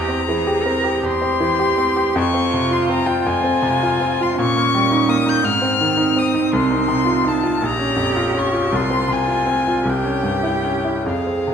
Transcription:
0.00 1.01 E2 medium
0.00 0.26 G4 medium
0.00 1.06 A#5 medium
0.08 0.39 C4 soft
0.27 0.58 E3 soft
0.27 0.64 G#4 medium
0.47 0.76 G4 soft
0.63 0.95 C4 soft
0.63 1.01 A#4 medium
0.84 1.14 G4 soft
1.01 2.14 E2 soft
1.01 2.18 G4 medium
1.01 2.17 C6 medium
1.22 1.53 C4 soft
1.40 1.72 E3 soft
1.59 1.90 G4 soft
1.78 2.09 C4 soft
1.96 2.16 G4 soft
2.16 3.25 F2 medium
2.16 3.25 F4 medium
2.16 2.74 C#6 medium
2.34 2.64 C4 soft
2.54 2.83 C3 soft
2.71 3.01 F4 soft
2.71 2.90 C6 medium
2.89 3.19 C4 soft
2.89 3.08 A#5 medium
3.06 3.36 F4 soft
3.06 3.27 G5 medium
3.25 4.33 F2 soft
3.25 4.37 F4 medium
3.25 4.24 G#5 medium
3.44 3.74 C4 soft
3.62 3.92 C3 soft
3.83 4.12 F4 soft
4.00 4.30 C4 soft
4.21 4.38 F4 soft
4.21 4.39 C6 medium
4.36 5.41 A#2 medium
4.36 5.45 C#4 medium
4.40 5.11 C#6 medium
4.56 4.84 A#3 soft
4.74 5.02 G3 soft
4.91 5.19 D#4 soft
5.09 5.37 A#3 soft
5.09 5.30 D#6 medium
5.26 5.44 D#4 soft
5.26 5.46 G6 medium
5.43 6.49 G#2 soft
5.43 7.64 C4 medium
5.43 6.20 F6 medium
5.62 5.91 C4 soft
5.81 6.10 D#3 soft
5.97 6.27 D#4 soft
6.16 6.45 C4 soft
6.16 6.53 D#6 medium
6.34 6.52 D#4 soft
6.53 7.58 C2 medium
6.53 7.30 C6 medium
6.71 6.99 D#4 soft
6.88 7.17 C3 soft
7.05 7.35 F4 soft
7.24 7.54 D#4 soft
7.24 7.67 A5 medium
7.43 7.61 F4 soft
7.62 8.69 A#1 medium
7.62 8.76 G4 medium
7.62 8.40 A#5 medium
7.79 8.09 C#4 soft
7.96 8.27 F2 soft
8.16 8.46 F4 soft
8.34 8.64 C#4 soft
8.39 8.78 C#6 medium
8.53 8.72 F4 soft
8.72 9.83 C2 medium
8.72 9.87 F4 medium
8.77 9.14 C6 medium
8.90 9.21 C4 soft
9.08 9.39 C3 soft
9.12 9.91 G#5 medium
9.27 9.59 F4 soft
9.46 9.78 C4 soft
9.67 9.86 F4 soft
9.85 11.02 C2 soft
9.85 11.05 G4 medium
9.89 11.08 G5 medium
10.04 10.36 C#4 soft
10.23 10.56 G2 soft
10.43 10.76 E4 soft
10.64 10.98 C#4 soft
10.84 11.06 E4 soft
11.06 11.54 F2 soft
11.06 11.54 G#4 soft
11.06 11.54 F5 soft
11.26 11.54 C4 soft
11.47 11.54 C3 soft

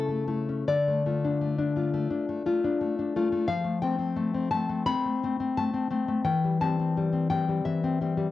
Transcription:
0.00 0.64 C#3 medium
0.00 0.48 C#4 medium
0.00 0.27 E4 medium
0.00 0.65 A4 medium
0.09 0.26 A3 medium
0.28 0.64 A3 medium
0.28 0.64 E4 medium
0.49 0.68 C#4 medium
0.68 2.07 D3 medium
0.68 3.43 D5 loud
0.88 1.05 A3 soft
1.06 1.40 A3 soft
1.06 1.76 F4 medium
1.25 1.57 D4 medium
1.41 1.75 A3 medium
1.58 2.09 D4 medium
1.76 1.93 A3 medium
1.76 2.45 F4 medium
1.94 2.28 A3 medium
2.10 2.63 D4 medium
2.29 2.45 A3 medium
2.46 2.80 A3 medium
2.46 3.15 F4 medium
2.64 2.98 D4 medium
2.81 3.15 A3 medium
2.99 3.48 D4 medium
3.16 3.31 A3 medium
3.16 3.45 F4 medium
3.32 3.48 A3 medium
3.48 4.85 F3 medium
3.48 3.80 F5 loud
3.64 3.81 A3 medium
3.82 4.15 A3 soft
3.82 3.97 C4 medium
3.82 4.50 G5 medium
3.99 4.33 C4 medium
4.16 4.51 A3 medium
4.34 4.51 C4 medium
4.51 4.68 A3 medium
4.51 4.85 C4 medium
4.51 4.86 A5 loud
4.69 5.04 A3 medium
4.86 5.23 C4 medium
4.86 5.54 B5 loud
5.06 5.22 A3 medium
5.23 5.56 A3 medium
5.23 5.39 C4 medium
5.40 5.73 C4 medium
5.57 5.89 A3 medium
5.57 6.23 A5 loud
5.74 5.90 C4 medium
5.91 6.07 A3 medium
5.91 6.22 C4 medium
6.08 6.24 A3 medium
6.25 7.60 E3 medium
6.25 6.59 G5 loud
6.44 6.60 G3 medium
6.61 6.96 G3 medium
6.61 6.78 C4 medium
6.61 7.28 A5 loud
6.79 7.12 C4 medium
6.97 7.30 G3 medium
7.13 7.30 C4 medium
7.30 7.48 G3 medium
7.30 7.82 C4 medium
7.30 7.63 G5 loud
7.49 8.00 G3 medium
7.65 8.31 E3 medium
7.65 8.31 E5 loud
7.84 8.01 C4 medium
8.01 8.16 G3 medium
8.01 8.31 C4 medium
8.17 8.31 G3 medium

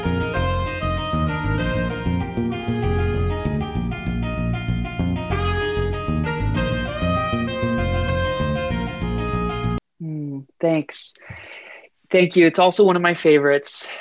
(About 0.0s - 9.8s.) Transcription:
0.00 0.13 F4 medium
0.00 0.33 A#4 loud
0.05 0.19 F2 loud
0.20 0.32 D#4 medium
0.20 muted fingered electric bass stroke soft
0.34 0.63 F1 loud
0.34 0.58 F4 loud
0.34 0.78 C5 loud
0.66 0.90 D#4 medium
0.81 0.96 F1 medium
0.81 1.24 D#5 loud
0.97 1.21 D#4 medium
1.13 1.26 D#2 medium
1.27 1.52 D4 medium
1.27 1.56 A#4 medium
1.44 1.57 G#1 medium
1.58 1.73 A#1 loud
1.58 1.83 D#4 medium
1.58 1.87 C5 loud
1.75 1.89 A#1 medium
1.89 2.13 F4 medium
1.89 2.22 A#4 medium
2.06 2.19 F2 medium
2.21 2.44 G4 medium
2.21 muted fingered electric bass stroke soft
2.37 2.50 A#2 loud
2.50 2.75 F4 medium
2.50 3.71 G#4 medium
2.68 2.81 A#2 medium
2.82 3.10 F1 loud
2.82 2.95 G4 loud
2.99 3.22 F4 medium
3.14 3.28 F1 loud
3.30 3.53 D#4 medium
3.45 3.59 D2 loud
3.61 3.84 G4 medium
3.61 muted fingered electric bass stroke soft
3.75 3.89 A#1 loud
3.92 4.15 F4 medium
4.06 4.34 A#1 loud
4.23 4.46 D#4 medium
4.37 4.52 A#1 loud
4.54 4.77 F4 medium
4.68 4.82 A#1 loud
4.85 5.08 F4 medium
4.99 5.13 F2 loud
5.16 5.27 D#4 medium
5.16 muted fingered electric bass stroke soft
5.30 5.57 F1 loud
5.30 5.54 F4 loud
5.30 5.89 G#4 loud
5.61 5.85 D#4 medium
5.77 5.90 F1 loud
5.93 6.16 D#4 medium
6.08 6.21 D#2 medium
6.24 6.47 D4 medium
6.24 6.39 A#4 loud
6.40 6.53 G#1 medium
6.54 6.68 A#1 loud
6.54 6.77 D#4 loud
6.54 6.84 C5 loud
6.71 6.84 A#1 medium
6.85 7.08 F4 medium
6.85 7.44 D#5 loud
7.02 7.15 F2 medium
7.16 7.39 G4 medium
7.16 muted fingered electric bass stroke soft
7.33 7.45 A#2 medium
7.47 8.05 C5 loud
7.62 7.76 A#2 medium
7.78 8.05 F1 loud
7.78 7.90 F4 loud
7.94 8.17 F4 medium
8.07 8.22 F1 loud
8.07 8.66 C5 loud
8.25 8.48 D#4 medium
8.40 8.54 D2 loud
8.56 8.79 F4 medium
8.56 muted fingered electric bass stroke soft
8.70 8.84 A#1 medium
8.70 8.85 A#4 medium
8.87 9.10 F4 medium
9.02 9.29 A#1 loud
9.02 9.78 G#4 medium
9.18 9.41 D#4 medium
9.33 9.47 A#1 medium
9.49 9.72 F4 medium
9.64 9.78 A#1 medium

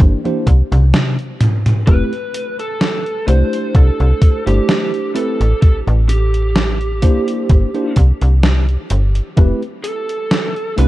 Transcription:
0.00 0.15 G1 medium
0.00 0.18 A#3 medium
0.00 0.19 D4 medium
0.00 0.19 E4 medium
0.00 0.19 G4 medium
0.00 0.19 C5 medium
0.00 kick loud
0.00 closed hi-hat medium
0.00 high tom medium
0.24 0.45 A#3 medium
0.24 0.45 D4 medium
0.24 0.45 E4 medium
0.24 0.45 G4 medium
0.24 0.45 C5 medium
0.24 closed hi-hat soft
0.24 high tom medium
0.47 0.62 C2 medium
0.47 kick medium
0.47 closed hi-hat medium
0.72 0.93 C2 medium
0.72 closed hi-hat medium
0.72 mid tom medium
0.94 snare loud
0.94 closed hi-hat medium
0.94 mid tom medium
1.19 closed hi-hat soft
1.41 closed hi-hat medium
1.41 mid tom loud
1.66 closed hi-hat medium
1.66 mid tom medium
1.87 2.03 F1 medium
1.87 2.10 A3 medium
1.87 2.11 C4 medium
1.87 2.11 E4 medium
1.87 2.11 G4 medium
1.87 2.55 B4 loud
1.87 2.11 B4 loud
1.87 kick loud
1.87 closed hi-hat medium
2.13 closed hi-hat soft
2.34 closed hi-hat medium
2.59 3.27 A4 medium
2.59 closed hi-hat medium
2.81 snare loud
2.81 closed hi-hat medium
3.06 closed hi-hat soft
3.27 3.43 C2 medium
3.27 4.40 A3 medium
3.27 4.41 D4 medium
3.27 4.41 E4 medium
3.27 4.41 G4 medium
3.27 3.76 C5 loud
3.27 4.42 C5 medium
3.27 closed hi-hat medium
3.53 closed hi-hat medium
3.75 3.90 C2 loud
3.75 4.46 A4 loud
3.75 kick loud
3.75 closed hi-hat medium
4.00 4.14 C2 loud
4.00 closed hi-hat soft
4.22 kick loud
4.22 closed hi-hat medium
4.46 4.60 G1 medium
4.46 5.12 A3 medium
4.46 5.12 D4 medium
4.46 5.13 E4 medium
4.46 5.11 G4 medium
4.46 5.13 G4 medium
4.46 5.13 C5 medium
4.46 closed hi-hat medium
4.69 snare loud
4.69 closed hi-hat medium
4.94 closed hi-hat soft
5.15 5.38 A3 medium
5.15 5.38 C4 medium
5.15 5.39 E4 medium
5.15 5.39 G4 medium
5.15 5.61 A4 medium
5.15 5.39 B4 medium
5.15 closed hi-hat medium
5.40 5.54 A1 medium
5.40 closed hi-hat medium
5.62 5.82 A1 soft
5.62 5.75 A4 medium
5.62 kick loud
5.62 closed hi-hat medium
5.87 7.04 A1 loud
5.87 closed hi-hat soft
6.09 7.93 G4 medium
6.09 closed hi-hat medium
6.34 closed hi-hat soft
6.56 snare loud
6.56 closed hi-hat medium
6.81 closed hi-hat soft
7.02 7.19 C2 medium
7.02 7.69 A#3 medium
7.02 7.69 D4 medium
7.02 7.69 E4 medium
7.02 7.69 G4 medium
7.02 7.69 C5 medium
7.02 kick medium
7.02 closed hi-hat loud
7.28 closed hi-hat medium
7.50 7.65 G1 medium
7.50 kick loud
7.50 closed hi-hat medium
7.74 7.95 A#3 medium
7.74 7.95 D4 medium
7.74 7.95 E4 medium
7.74 7.95 G4 medium
7.74 7.95 C5 medium
7.74 closed hi-hat soft
7.96 8.12 C2 medium
7.96 kick medium
7.96 closed hi-hat medium
8.22 8.77 C2 medium
8.22 closed hi-hat medium
8.43 snare loud
8.43 closed hi-hat medium
8.69 closed hi-hat soft
8.90 9.21 G1 medium
8.90 closed hi-hat medium
9.15 closed hi-hat medium
9.36 9.53 F1 medium
9.36 9.60 A3 medium
9.36 9.60 C4 medium
9.36 9.61 E4 medium
9.36 9.61 G4 medium
9.36 9.61 B4 loud
9.36 kick loud
9.36 closed hi-hat medium
9.63 closed hi-hat soft
9.84 10.74 A4 medium
9.84 closed hi-hat medium
10.09 closed hi-hat soft
10.31 snare loud
10.31 closed hi-hat medium
10.56 closed hi-hat soft
10.76 10.87 C2 medium
10.76 10.87 A3 medium
10.76 10.87 C4 medium
10.76 10.87 D4 medium
10.76 10.87 E4 medium
10.76 10.87 G4 medium
10.76 10.87 B4 loud
10.76 closed hi-hat medium

